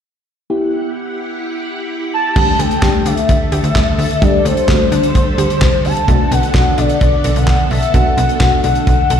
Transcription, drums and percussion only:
2.36 kick loud
2.36 crash loud
2.60 closed hi-hat medium
2.71 closed hi-hat soft
2.82 kick loud
2.82 snare loud
2.82 clap medium
3.06 closed hi-hat medium
3.17 closed hi-hat soft
3.29 kick loud
3.29 closed hi-hat medium
3.52 closed hi-hat medium
3.64 closed hi-hat medium
3.75 kick loud
3.75 snare loud
3.75 clap loud
3.99 open hi-hat medium
4.11 closed hi-hat medium
4.22 kick loud
4.22 closed hi-hat medium
4.46 closed hi-hat medium
4.57 closed hi-hat soft
4.68 kick loud
4.68 snare loud
4.68 clap medium
4.92 closed hi-hat medium
5.03 closed hi-hat medium
5.15 kick loud
5.15 closed hi-hat medium
5.38 closed hi-hat medium
5.50 closed hi-hat medium
5.61 kick loud
5.61 snare loud
5.61 clap loud
5.85 open hi-hat medium
5.97 closed hi-hat medium
6.08 kick loud
6.08 closed hi-hat medium
6.32 closed hi-hat medium
6.43 closed hi-hat soft
6.54 kick loud
6.54 snare loud
6.54 clap medium
6.78 closed hi-hat medium
6.89 closed hi-hat soft
7.01 kick loud
7.01 closed hi-hat medium
7.24 closed hi-hat medium
7.36 closed hi-hat medium
7.47 kick loud
7.47 snare loud
7.47 clap loud
7.71 open hi-hat medium
7.82 closed hi-hat medium
7.94 kick loud
7.94 closed hi-hat medium
8.18 closed hi-hat medium
8.29 closed hi-hat soft
8.40 kick loud
8.40 snare loud
8.40 clap medium
8.64 closed hi-hat medium
8.75 closed hi-hat soft
8.87 kick loud
8.87 closed hi-hat medium
9.10 closed hi-hat medium

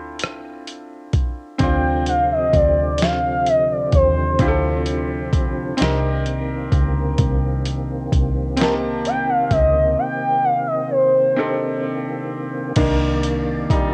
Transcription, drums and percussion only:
0.19 closed hi-hat medium
0.23 cross-stick loud
0.67 closed hi-hat soft
1.13 kick medium
1.13 closed hi-hat soft
1.59 kick loud
1.59 closed hi-hat medium
2.06 closed hi-hat medium
2.53 kick loud
2.53 closed hi-hat soft
2.98 closed hi-hat medium
3.02 snare loud
3.47 closed hi-hat soft
3.92 kick medium
3.92 closed hi-hat soft
4.39 kick loud
4.39 closed hi-hat medium
4.86 closed hi-hat medium
5.33 kick medium
5.33 closed hi-hat medium
5.78 closed hi-hat medium
5.82 snare loud
6.26 closed hi-hat soft
6.72 kick medium
6.72 closed hi-hat soft
7.18 kick loud
7.18 closed hi-hat medium
7.65 closed hi-hat medium
8.12 kick medium
8.12 closed hi-hat medium
8.57 closed hi-hat medium
8.61 snare loud
9.05 closed hi-hat soft
9.51 kick medium
9.51 closed hi-hat soft
12.76 kick loud
12.76 closed hi-hat medium
12.76 crash loud
13.23 closed hi-hat medium
13.70 kick medium
13.70 closed hi-hat medium

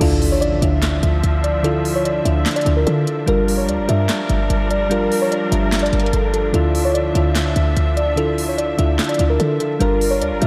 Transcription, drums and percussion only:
0.01 closed hi-hat medium
0.01 crash loud
0.22 open hi-hat medium
0.42 closed hi-hat medium
0.62 closed hi-hat loud
0.82 snare loud
0.82 clap medium
0.82 closed hi-hat medium
1.03 closed hi-hat medium
1.24 closed hi-hat medium
1.44 closed hi-hat medium
1.64 closed hi-hat medium
1.85 open hi-hat medium
2.05 closed hi-hat medium
2.25 closed hi-hat medium
2.46 snare loud
2.46 clap loud
2.46 closed hi-hat medium
2.51 closed hi-hat medium
2.56 closed hi-hat medium
2.61 closed hi-hat soft
2.66 closed hi-hat medium
2.87 closed hi-hat medium
3.07 closed hi-hat medium
3.28 closed hi-hat medium
3.48 open hi-hat medium
3.69 closed hi-hat medium
3.89 closed hi-hat medium
4.09 snare loud
4.09 clap loud
4.09 closed hi-hat medium
4.29 closed hi-hat medium
4.50 closed hi-hat medium
4.71 closed hi-hat medium
4.91 closed hi-hat medium
5.12 open hi-hat medium
5.32 closed hi-hat medium
5.52 closed hi-hat medium
5.72 snare loud
5.72 clap medium
5.72 closed hi-hat medium
5.79 closed hi-hat medium
5.86 closed hi-hat medium
5.93 closed hi-hat medium
6.00 closed hi-hat medium
6.06 closed hi-hat medium
6.13 closed hi-hat medium
6.34 closed hi-hat medium
6.54 closed hi-hat medium
6.75 open hi-hat medium
6.95 closed hi-hat medium
7.15 closed hi-hat medium
7.35 snare loud
7.35 clap loud
7.35 closed hi-hat medium
7.56 closed hi-hat medium
7.77 closed hi-hat medium
7.97 closed hi-hat medium
8.17 closed hi-hat medium
8.38 open hi-hat medium
8.58 closed hi-hat medium
8.79 closed hi-hat medium
8.99 snare loud
8.99 clap loud
8.99 closed hi-hat medium
9.04 closed hi-hat medium
9.09 closed hi-hat medium
9.14 closed hi-hat soft
9.19 closed hi-hat medium
9.40 closed hi-hat medium
9.60 closed hi-hat medium
9.81 closed hi-hat medium
10.01 open hi-hat medium
10.22 closed hi-hat medium
10.42 closed hi-hat medium

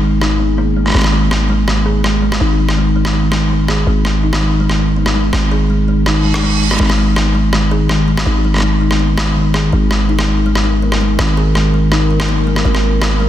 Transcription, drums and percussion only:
0.21 cross-stick soft
0.86 cross-stick soft
0.88 cross-stick soft
0.90 cross-stick soft
0.92 cross-stick soft
0.95 cross-stick soft
0.97 cross-stick soft
0.99 cross-stick soft
1.02 cross-stick soft
1.04 cross-stick soft
1.31 cross-stick medium
1.68 cross-stick soft
2.04 cross-stick soft
2.32 cross-stick medium
2.69 cross-stick soft
3.05 cross-stick medium
3.32 cross-stick medium
3.68 cross-stick soft
4.05 cross-stick soft
4.33 cross-stick medium
4.70 cross-stick soft
5.06 cross-stick medium
5.33 cross-stick medium
6.06 cross-stick medium
6.34 cross-stick medium
6.71 cross-stick soft
6.74 cross-stick soft
6.77 cross-stick soft
6.80 cross-stick soft
6.83 cross-stick soft
6.86 cross-stick soft
6.90 cross-stick medium
7.16 cross-stick medium
7.53 cross-stick medium
7.89 cross-stick medium
8.17 cross-stick medium
8.54 cross-stick soft
8.56 cross-stick soft
8.58 cross-stick soft
8.60 cross-stick soft
8.91 cross-stick medium
9.18 cross-stick medium
9.54 cross-stick medium
9.91 cross-stick soft
10.19 cross-stick medium
10.55 cross-stick soft
10.92 cross-stick soft
11.19 cross-stick medium
11.55 cross-stick soft
11.92 cross-stick soft
12.20 cross-stick medium
12.56 cross-stick soft
12.75 cross-stick soft
13.02 cross-stick medium

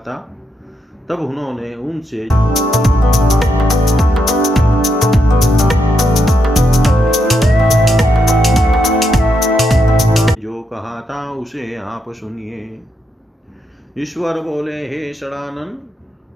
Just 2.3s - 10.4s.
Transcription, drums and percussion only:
2.56 cabasa medium
2.73 darbuka ka medium
2.73 darbuka dum medium
2.73 cabasa soft
2.85 kick loud
2.85 darbuka ka medium
2.85 cabasa soft
3.13 darbuka dum medium
3.13 cabasa medium
3.30 cabasa soft
3.42 kick loud
3.42 cross-stick medium
3.42 cabasa soft
3.60 darbuka tek medium
3.70 darbuka tek medium
3.70 cabasa medium
3.87 cabasa soft
3.99 kick loud
3.99 cabasa soft
4.16 darbuka tek medium
4.28 darbuka tek medium
4.28 cabasa medium
4.45 cabasa soft
4.56 kick loud
4.56 cabasa soft
4.73 darbuka tek soft
4.85 cabasa medium
5.01 darbuka ka medium
5.01 darbuka tek medium
5.01 darbuka dum medium
5.01 cabasa soft
5.13 kick loud
5.13 darbuka ka medium
5.13 cabasa soft
5.42 darbuka dum medium
5.42 cabasa medium
5.59 darbuka tek medium
5.59 cabasa soft
5.70 kick loud
5.70 cross-stick medium
5.70 cabasa soft
5.99 darbuka tek medium
5.99 cabasa medium
6.16 cabasa soft
6.28 kick loud
6.28 cabasa soft
6.45 darbuka tek medium
6.56 cabasa medium
6.73 cabasa soft
6.85 kick loud
6.85 open hi-hat soft
6.85 cabasa soft
7.14 cabasa medium
7.30 open hi-hat medium
7.30 darbuka ka medium
7.30 darbuka dum medium
7.30 cabasa soft
7.42 kick loud
7.42 open hi-hat soft
7.42 darbuka ka medium
7.42 cabasa soft
7.70 darbuka dum medium
7.70 cabasa medium
7.87 open hi-hat medium
7.87 cabasa soft
7.99 kick loud
7.99 cross-stick medium
7.99 open hi-hat soft
7.99 cabasa soft
8.16 darbuka tek medium
8.28 darbuka tek medium
8.28 cabasa medium
8.44 open hi-hat medium
8.44 cabasa soft
8.56 kick loud
8.56 open hi-hat soft
8.56 cabasa soft
8.73 darbuka tek medium
8.84 darbuka tek medium
8.84 cabasa medium
9.02 open hi-hat soft
9.02 cabasa soft
9.14 kick loud
9.14 open hi-hat soft
9.14 cabasa soft
9.42 cabasa medium
9.59 open hi-hat medium
9.59 darbuka ka medium
9.59 darbuka tek medium
9.59 darbuka dum medium
9.59 cabasa soft
9.71 kick loud
9.71 open hi-hat soft
9.71 darbuka ka medium
9.71 cabasa soft
9.99 darbuka dum medium
9.99 cabasa medium
10.16 open hi-hat medium
10.16 darbuka tek medium
10.16 cabasa soft
10.28 kick medium
10.28 cross-stick medium
10.28 open hi-hat soft
10.28 cabasa soft

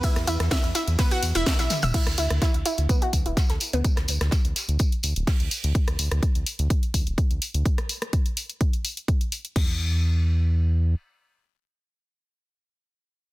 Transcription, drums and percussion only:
0.03 kick loud
0.03 closed hi-hat medium
0.03 ride medium
0.03 tambourine medium
0.16 cross-stick medium
0.16 snare soft
0.16 closed hi-hat soft
0.27 open hi-hat loud
0.27 tambourine medium
0.40 cross-stick medium
0.40 snare soft
0.40 closed hi-hat soft
0.51 kick loud
0.51 snare loud
0.51 closed hi-hat medium
0.51 ride medium
0.51 tambourine medium
0.64 closed hi-hat soft
0.75 snare soft
0.75 open hi-hat loud
0.75 tambourine medium
0.88 closed hi-hat soft
0.98 kick loud
0.98 snare loud
0.98 closed hi-hat medium
0.98 ride medium
0.98 tambourine medium
1.11 closed hi-hat soft
1.23 open hi-hat loud
1.23 tambourine medium
1.35 closed hi-hat soft
1.46 kick loud
1.46 snare loud
1.46 closed hi-hat medium
1.46 ride medium
1.46 tambourine medium
1.59 snare loud
1.59 closed hi-hat soft
1.59 tambourine medium
1.70 snare loud
1.70 open hi-hat loud
1.70 high tom medium
1.70 tambourine medium
1.82 snare loud
1.82 open hi-hat medium
1.82 mid tom medium
1.82 tambourine medium
1.94 kick loud
1.94 closed hi-hat medium
1.94 tambourine medium
1.94 crash medium
2.07 cross-stick medium
2.07 snare soft
2.07 closed hi-hat soft
2.18 open hi-hat loud
2.18 tambourine medium
2.30 cross-stick medium
2.30 closed hi-hat soft
2.42 kick loud
2.42 snare loud
2.42 closed hi-hat medium
2.42 tambourine medium
2.54 closed hi-hat soft
2.66 open hi-hat loud
2.66 tambourine medium
2.78 closed hi-hat soft
2.89 kick loud
2.89 closed hi-hat medium
2.89 tambourine medium
3.02 closed hi-hat soft
3.13 kick medium
3.13 open hi-hat loud
3.13 tambourine medium
3.26 closed hi-hat soft
3.37 kick loud
3.37 snare loud
3.37 closed hi-hat medium
3.37 tambourine medium
3.49 snare medium
3.49 closed hi-hat soft
3.60 open hi-hat medium
3.60 tambourine medium
3.73 closed hi-hat soft
3.84 kick loud
3.84 closed hi-hat medium
3.84 tambourine medium
3.96 cross-stick medium
3.96 snare soft
3.96 closed hi-hat soft
4.08 open hi-hat loud
4.08 tambourine medium
4.21 cross-stick medium
4.21 snare soft
4.21 closed hi-hat soft
4.31 kick loud
4.31 snare loud
4.31 closed hi-hat medium
4.31 tambourine medium
4.45 closed hi-hat soft
4.56 snare soft
4.56 open hi-hat loud
4.56 tambourine medium
4.69 closed hi-hat soft
4.79 kick loud
4.79 closed hi-hat medium
4.79 tambourine medium
4.92 closed hi-hat soft
5.03 open hi-hat loud
5.03 tambourine medium
5.16 closed hi-hat soft
5.27 kick loud
5.27 snare loud
5.27 closed hi-hat medium
5.27 open hi-hat medium
5.40 closed hi-hat soft
5.51 open hi-hat loud
5.51 tambourine medium
5.64 closed hi-hat soft
5.75 kick loud
5.75 closed hi-hat medium
5.88 cross-stick medium
5.88 closed hi-hat soft
5.99 open hi-hat loud
6.11 cross-stick medium
6.11 closed hi-hat soft
6.23 kick loud
6.23 closed hi-hat medium
6.35 closed hi-hat soft
6.46 open hi-hat loud
6.59 closed hi-hat soft
6.70 kick loud
6.70 closed hi-hat medium
6.83 closed hi-hat soft
6.94 kick medium
6.94 open hi-hat loud
7.07 closed hi-hat soft
7.18 kick loud
7.18 closed hi-hat medium
7.31 closed hi-hat soft
7.42 open hi-hat medium
7.54 closed hi-hat soft
7.66 kick loud
7.66 closed hi-hat medium
7.78 cross-stick medium
7.78 closed hi-hat soft
7.89 open hi-hat loud
8.02 cross-stick medium
8.02 closed hi-hat soft
8.13 kick loud
8.13 closed hi-hat medium
8.26 closed hi-hat soft
8.37 open hi-hat loud
8.50 closed hi-hat soft
8.61 kick loud
8.61 closed hi-hat medium
8.73 closed hi-hat soft
8.85 open hi-hat loud
8.97 closed hi-hat soft
9.08 kick loud
9.08 closed hi-hat medium
9.21 closed hi-hat soft
9.32 open hi-hat medium
9.45 closed hi-hat soft
9.56 kick loud
9.56 crash medium

